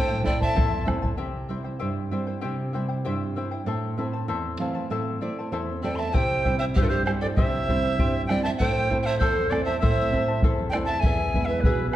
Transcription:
Already playing: A2 E4 A4 C5 E5 G5 A5
0.23 A3 C4 E4 C5 D5 E5 G5 A5, bombo low
0.40 E4 C5 E5 A5, bombo low
0.55 E2 E4 A4 C5 E5 A5, bombo low
0.85 A3 C4 E4 C5 E5 A5, bombo rim, bombo low
1.02 E4 C5 A5, bombo low
1.17 C3 E4 G4 C5 E5 G5
1.49 G3 C4 E4 C5 E5 G5
1.64 E4 C5 G5
1.79 G2 E4 G4 C5 E5 G5
2.11 G3 C4 E4 C5 E5 G5
2.27 E4 C5 G5
2.41 C3 E4 G4 C5 E5 G5
2.73 G3 C4 E4 C5 E5 G5
2.88 E4 C5 G5
3.05 G2 E4 G4 C5 E5 G5
3.36 G3 C4 E4 C5 E5 G5
3.51 E4 C5 G5
3.66 A2 E4 A4 C5 E5 A5
3.97 A3 C4 E4 C5 E5 A5
4.13 E4 C5 A5
4.28 E2 E4 A4 C5 E5 A5
4.60 E3 A3 C4 E4 C5 E5 F5 A5
4.75 E4 C5 A5
4.90 A2 E4 A4 C5 E5 A5
5.21 A3 C4 E4 C5 D5 E5 A5
5.39 E4 C5 A5
5.52 E2 E4 A4 C5 E5 A5
5.83 A3 C4 E4 A4 C5 D5 E5 G5 A5
5.94 E5 A5 C6
5.99 E4 C5 A5
6.12 C3 E4 G4 C5 E5 G5, bombo low
6.44 G3 C4 E4 C5 E5 G5, bombo low
6.59 E4 C5 E5 G5
6.75 G2 E4 G4 C5 E5 G5, bombo low
6.82 F4 A4
6.89 G4 C5
7.05 G3 C4 E4 G4 C5 E5 G5, bombo rim
7.20 E4 A4 C5 D5 G5
7.35 C3 E4 G4 C5 E5 G5, bombo low
7.68 G3 C4 E4 C5 E5 G5, bombo low
7.84 E4 C5 G5
7.99 G2 E4 G4 C5 E5 G5, bombo low
8.26 D5 E5 G5, bombo rim
8.30 G3 C4 E4 C5 G5
8.43 E4 C5 E5 G5 A5
8.57 E4 A4 C5 E5 G5, bombo low
8.61 A2 C5 A5
8.90 A3 C4 E4 C5 E5 A5, bombo low
9.02 C5 E5 G5 A5
9.07 E4
9.18 E2 E4 A4 C5 E5 A5, bombo low
9.50 A3 C4 E4 A4 C5 D5 E5 A5, bombo rim
9.64 C5 E5 A5
9.68 E4
9.79 E4 A4 C5 E5
9.83 A2 A5, bombo low
10.12 A3 C4 E4 C5 E5 A5, bombo low
10.28 E4 C5 A5
10.42 E2 E4 A4 C5 E5 A5, bombo low
10.69 D5 G5
10.73 A3 C4 E4 C5 E5 A5, bombo rim
10.85 E5 A5
10.89 E4 C5 A5
10.99 E5 G#5, bombo low
11.04 E2 E4 G#4 B4 E5 G#5
11.34 G#3 B3 E4 B4 E5 G#5, bombo low
11.45 B4 E5
11.49 E4 B4 G#5
11.60 G#4 B4, bombo low
11.65 B2 E4 G#4 B4 E5 G#5
11.90 B4

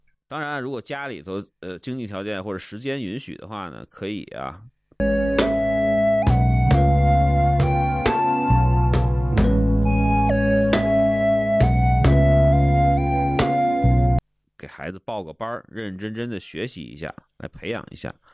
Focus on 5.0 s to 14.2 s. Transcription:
Already playing: A1 A2 G#3 C#4 B4 C#5
5.39 E5, cajon slap
5.82 cajon slap
6.22 G#5
6.27 B1 F#5, cajon bass
6.66 C#3 A3
6.70 C#2 C#3 B3 C#4 F4 F5, cajon bass
6.75 F4 B4
7.15 cajon slap
7.60 G5, cajon bass
8.06 A5, muted fingered electric bass stroke, cajon slap
8.49 B1, cajon slap
8.94 cajon bass
9.33 A2
9.37 A1 G#3 B3 C#4, cajon bass
9.44 C#4 B4
9.82 G#5, cajon slap
10.27 C#5, cajon slap
10.73 E5, cajon slap
11.16 cajon slap
11.60 B1 F#5, cajon bass
12.00 C#3 A3 B3 C#4 F4
12.04 C#2 C#4 F4 E5, cajon bass
12.11 B4
12.49 F5, cajon slap
12.94 G5, cajon slap
13.39 F5, muted fingered electric bass stroke, cajon slap
13.82 B1, cajon slap

